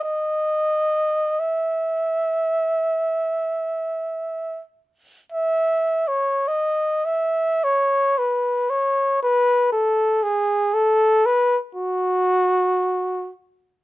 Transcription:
0, 0, Header, 1, 2, 480
1, 0, Start_track
1, 0, Key_signature, 4, "major"
1, 0, Tempo, 1327434
1, 20, Time_signature, 4, 2, 24, 8
1, 980, Tempo, 1229508
1, 1460, Tempo, 1392111
1, 1940, Tempo, 1158301
1, 2900, Tempo, 1065719
1, 3380, Tempo, 1013514
1, 4820, Tempo, 1069519
1, 5752, End_track
2, 0, Start_track
2, 0, Title_t, "Trumpet"
2, 0, Program_c, 0, 56
2, 15, Note_on_c, 0, 75, 56
2, 506, Note_on_c, 0, 76, 45
2, 512, Note_off_c, 0, 75, 0
2, 1704, Note_off_c, 0, 76, 0
2, 1937, Note_on_c, 0, 76, 58
2, 2250, Note_on_c, 0, 73, 51
2, 2256, Note_off_c, 0, 76, 0
2, 2415, Note_on_c, 0, 75, 53
2, 2422, Note_off_c, 0, 73, 0
2, 2654, Note_on_c, 0, 76, 56
2, 2660, Note_off_c, 0, 75, 0
2, 2897, Note_on_c, 0, 73, 65
2, 2904, Note_off_c, 0, 76, 0
2, 3141, Note_on_c, 0, 71, 52
2, 3148, Note_off_c, 0, 73, 0
2, 3373, Note_on_c, 0, 73, 60
2, 3380, Note_off_c, 0, 71, 0
2, 3616, Note_off_c, 0, 73, 0
2, 3624, Note_on_c, 0, 71, 66
2, 3857, Note_off_c, 0, 71, 0
2, 3860, Note_on_c, 0, 69, 54
2, 4098, Note_on_c, 0, 68, 61
2, 4105, Note_off_c, 0, 69, 0
2, 4340, Note_on_c, 0, 69, 71
2, 4347, Note_off_c, 0, 68, 0
2, 4585, Note_on_c, 0, 71, 72
2, 4592, Note_off_c, 0, 69, 0
2, 4737, Note_off_c, 0, 71, 0
2, 4819, Note_on_c, 0, 66, 69
2, 5517, Note_off_c, 0, 66, 0
2, 5752, End_track
0, 0, End_of_file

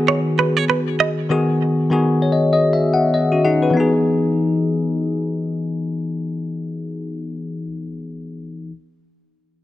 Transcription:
0, 0, Header, 1, 3, 480
1, 0, Start_track
1, 0, Key_signature, 4, "major"
1, 0, Tempo, 612245
1, 1022, Time_signature, 4, 2, 24, 8
1, 7553, End_track
2, 0, Start_track
2, 0, Title_t, "Clean electric guitar"
2, 0, Program_c, 0, 27
2, 65, Note_on_c, 0, 73, 83
2, 145, Note_off_c, 0, 73, 0
2, 305, Note_on_c, 0, 71, 75
2, 444, Note_off_c, 0, 71, 0
2, 444, Note_on_c, 0, 73, 69
2, 502, Note_off_c, 0, 73, 0
2, 545, Note_on_c, 0, 71, 75
2, 625, Note_off_c, 0, 71, 0
2, 785, Note_on_c, 0, 75, 80
2, 865, Note_off_c, 0, 75, 0
2, 7553, End_track
3, 0, Start_track
3, 0, Title_t, "Tine electric piano"
3, 0, Program_c, 1, 4
3, 0, Control_c, 1, 64, 127
3, 0, Note_on_c, 1, 51, 87
3, 0, Note_on_c, 1, 59, 80
3, 0, Note_on_c, 1, 66, 80
3, 0, Note_on_c, 1, 68, 94
3, 394, Note_off_c, 1, 51, 0
3, 397, Note_off_c, 1, 59, 0
3, 401, Note_off_c, 1, 66, 0
3, 404, Note_off_c, 1, 68, 0
3, 1012, Note_on_c, 1, 51, 83
3, 1018, Note_on_c, 1, 59, 77
3, 1025, Note_on_c, 1, 66, 76
3, 1031, Note_on_c, 1, 68, 91
3, 1431, Note_off_c, 1, 51, 0
3, 1434, Note_off_c, 1, 59, 0
3, 1438, Note_off_c, 1, 66, 0
3, 1441, Note_off_c, 1, 68, 0
3, 1492, Note_on_c, 1, 51, 84
3, 1499, Note_on_c, 1, 59, 81
3, 1505, Note_on_c, 1, 66, 78
3, 1511, Note_on_c, 1, 68, 94
3, 1742, Note_on_c, 1, 73, 67
3, 1816, Note_off_c, 1, 73, 0
3, 1822, Note_on_c, 1, 75, 68
3, 1971, Note_off_c, 1, 75, 0
3, 1982, Note_on_c, 1, 75, 76
3, 2131, Note_off_c, 1, 75, 0
3, 2142, Note_on_c, 1, 76, 66
3, 2291, Note_off_c, 1, 76, 0
3, 2302, Note_on_c, 1, 78, 66
3, 2314, Note_off_c, 1, 51, 0
3, 2317, Note_off_c, 1, 59, 0
3, 2321, Note_off_c, 1, 66, 0
3, 2324, Note_off_c, 1, 68, 0
3, 2450, Note_off_c, 1, 78, 0
3, 2462, Note_on_c, 1, 75, 68
3, 2601, Note_on_c, 1, 66, 61
3, 2606, Note_on_c, 1, 61, 52
3, 2685, Note_off_c, 1, 75, 0
3, 2697, Note_off_c, 1, 66, 0
3, 2699, Note_off_c, 1, 61, 0
3, 2702, Note_on_c, 1, 68, 69
3, 2702, Note_on_c, 1, 78, 70
3, 2707, Note_on_c, 1, 63, 60
3, 2834, Note_off_c, 1, 68, 0
3, 2837, Note_off_c, 1, 63, 0
3, 2841, Note_on_c, 1, 71, 63
3, 2846, Note_on_c, 1, 66, 53
3, 2902, Note_on_c, 1, 52, 80
3, 2925, Note_off_c, 1, 78, 0
3, 2928, Note_on_c, 1, 59, 72
3, 2951, Control_c, 1, 64, 0
3, 2954, Note_on_c, 1, 63, 75
3, 2981, Note_on_c, 1, 68, 86
3, 3069, Note_off_c, 1, 71, 0
3, 3071, Note_off_c, 1, 66, 0
3, 3111, Control_c, 1, 64, 127
3, 5987, Note_off_c, 1, 52, 0
3, 6000, Note_off_c, 1, 59, 0
3, 6013, Note_off_c, 1, 63, 0
3, 6026, Note_off_c, 1, 68, 0
3, 6832, Control_c, 1, 64, 0
3, 7553, End_track
0, 0, End_of_file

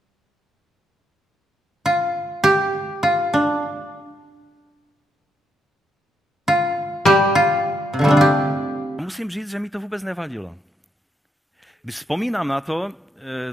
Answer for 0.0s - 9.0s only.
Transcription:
0, 0, Header, 1, 3, 480
1, 0, Start_track
1, 0, Tempo, 1174168
1, 44, Time_signature, 4, 2, 24, 8
1, 1483, Tempo, 1138520
1, 3742, End_track
2, 0, Start_track
2, 0, Title_t, "Koto"
2, 0, Program_c, 0, 107
2, 759, Note_on_c, 0, 65, 57
2, 996, Note_on_c, 0, 67, 81
2, 1237, Note_off_c, 0, 65, 0
2, 1238, Note_on_c, 0, 65, 57
2, 1364, Note_on_c, 0, 62, 53
2, 1840, Note_off_c, 0, 67, 0
2, 2153, Note_off_c, 0, 65, 0
2, 2383, Note_off_c, 0, 62, 0
2, 2685, Note_on_c, 0, 65, 64
2, 2931, Note_on_c, 0, 67, 84
2, 3052, Note_off_c, 0, 65, 0
2, 3054, Note_on_c, 0, 65, 74
2, 3299, Note_on_c, 0, 48, 31
2, 3322, Note_on_c, 0, 50, 29
2, 3331, Note_on_c, 0, 53, 35
2, 3343, Note_on_c, 0, 55, 37
2, 3346, Note_on_c, 0, 57, 38
2, 3362, Note_on_c, 0, 60, 45
2, 3371, Note_on_c, 0, 62, 48
2, 3387, Note_off_c, 0, 50, 0
2, 3396, Note_off_c, 0, 48, 0
2, 3396, Note_off_c, 0, 65, 0
2, 3397, Note_on_c, 0, 65, 45
2, 3413, Note_off_c, 0, 67, 0
2, 3414, Note_on_c, 0, 67, 66
2, 3422, Note_off_c, 0, 55, 0
2, 3440, Note_off_c, 0, 53, 0
2, 3742, Note_off_c, 0, 57, 0
2, 3742, Note_off_c, 0, 60, 0
2, 3742, Note_off_c, 0, 62, 0
2, 3742, Note_off_c, 0, 65, 0
2, 3742, Note_off_c, 0, 67, 0
2, 3742, End_track
3, 0, Start_track
3, 0, Title_t, "Koto"
3, 0, Program_c, 1, 107
3, 0, Note_on_c, 1, 55, 39
3, 312, Note_off_c, 1, 55, 0
3, 2928, Note_on_c, 1, 55, 50
3, 3742, Note_off_c, 1, 55, 0
3, 3742, End_track
0, 0, End_of_file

